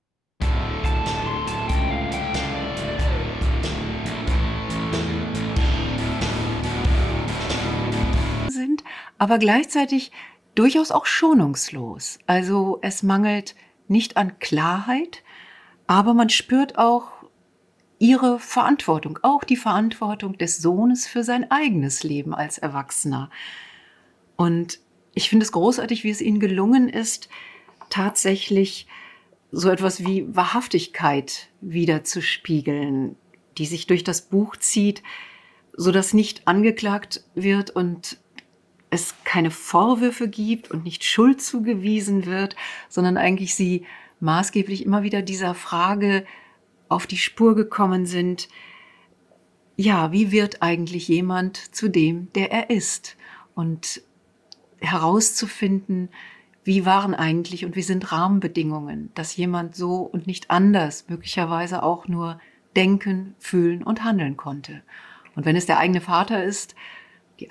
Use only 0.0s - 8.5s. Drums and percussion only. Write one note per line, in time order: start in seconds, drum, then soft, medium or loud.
0.42 kick medium
0.42 closed hi-hat medium
0.84 kick medium
0.84 closed hi-hat medium
1.06 snare medium
1.06 closed hi-hat medium
1.47 closed hi-hat medium
1.69 kick medium
1.69 closed hi-hat medium
2.12 closed hi-hat medium
2.34 snare medium
2.34 closed hi-hat medium
2.77 closed hi-hat medium
2.99 kick medium
2.99 closed hi-hat medium
3.41 kick medium
3.41 closed hi-hat medium
3.63 snare medium
3.63 closed hi-hat medium
4.06 closed hi-hat medium
4.27 kick loud
4.27 closed hi-hat medium
4.70 closed hi-hat medium
4.93 snare loud
4.93 closed hi-hat medium
5.35 closed hi-hat medium
5.56 kick loud
5.56 crash loud
5.98 open hi-hat medium
6.21 snare loud
6.21 open hi-hat medium
6.63 open hi-hat medium
6.84 kick loud
6.84 open hi-hat medium
7.28 open hi-hat medium
7.40 snare soft
7.49 snare loud
7.49 open hi-hat medium
7.92 open hi-hat medium
8.03 kick medium
8.13 kick medium
8.13 open hi-hat medium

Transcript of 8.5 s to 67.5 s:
sind, aber gleichzeitig durchaus auch schonungslos. Also es mangelt nicht an Klarheit, aber man spürt auch ihre Verantwortung, auch die Verantwortung des Sohnes für sein eigenes Leben als Erwachsener. Und ich finde es großartig, wie es ihnen gelungen ist, tatsächlich so etwas wie Wahrhaftigkeit wiederzuspiegeln, die sich durch das Buch zieht, so dass nicht angeklagt wird und es keine Vorwürfe gibt und nicht Schuld zugewiesen wird, sondern eigentlich sie maßgeblich immer wieder dieser Frage auf die Spur gekommen sind, ja, wie wird eigentlich jemand zu dem, der er ist? Und herauszufinden, wie waren eigentlich und wie sind Rahmenbedingungen, dass jemand so und nicht anders möglicherweise auch nur denken, fühlen und handeln konnte. Und wenn es der eigene Vater ist, die